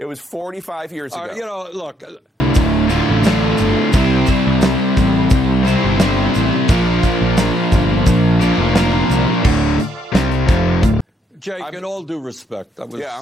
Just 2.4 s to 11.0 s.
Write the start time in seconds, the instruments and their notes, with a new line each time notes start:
Already playing: picked electric bass C2, overdriven electric guitar D2 A2 D3 A3 F4, tonewheel organ F4 A4 D5 F5
2.55 picked electric bass D1, kick, open hi-hat, shaker
2.90 overdriven electric guitar D2 A2 D3 A3 F4, open hi-hat, shaker
3.10 picked electric bass A1
3.24 overdriven electric guitar D2 A2 D3 A3 F4, snare, open hi-hat, shaker
3.58 picked electric bass G1, open hi-hat, shaker
3.93 picked electric bass C2, overdriven electric guitar C3 G3 C4 E4 G4 C5, tonewheel organ E4 G4 C5 E5, kick, open hi-hat, shaker
4.26 kick, open hi-hat, shaker
4.47 picked electric bass C2
4.61 snare, open hi-hat, shaker
4.97 picked electric bass A1, kick, snare, open hi-hat, shaker
5.30 picked electric bass C2, kick, open hi-hat, shaker
5.63 overdriven electric guitar C4 G4 C5, open hi-hat
5.67 overdriven electric guitar C3 G3 C4 E4, shaker
5.84 picked electric bass G1
6.00 overdriven electric guitar C3 G3 C4 E4 G4 C5, snare, open hi-hat, shaker
6.34 picked electric bass A1, open hi-hat, shaker
6.68 picked electric bass A#1, overdriven electric guitar A#2 F3 A#3 D4 F4 A#4, tonewheel organ F4 A#4 D5 F5, kick, open hi-hat, shaker
7.03 kick, open hi-hat, shaker
7.21 picked electric bass A#1
7.38 snare, open hi-hat, shaker
7.72 picked electric bass G1, kick, open hi-hat, shaker
8.06 picked electric bass A#1, kick, open hi-hat, shaker
8.41 overdriven electric guitar A#2 F3 A#3 D4 F4 A#4, open hi-hat, shaker
8.58 picked electric bass F1
8.75 overdriven electric guitar A#2 F3 A#3 D4 F4 A#4, snare, open hi-hat, shaker
9.10 picked electric bass C2, open hi-hat, shaker
9.44 picked electric bass D1, overdriven electric guitar D2 A2 D3, tonewheel organ F4 A4 D5 F5, kick, crash
9.80 muted picked electric bass stroke, muted overdriven electric guitar stroke, closed hi-hat
10.14 picked electric bass C2, overdriven electric guitar C3 G3 C4, snare, closed hi-hat
10.32 closed hi-hat
10.49 picked electric bass F1, overdriven electric guitar F2 C3 F3, kick, closed hi-hat
10.83 picked electric bass D1, overdriven electric guitar D2 A2, kick, closed hi-hat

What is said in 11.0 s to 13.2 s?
Jake, I'm- in all due respect, that was Yeah.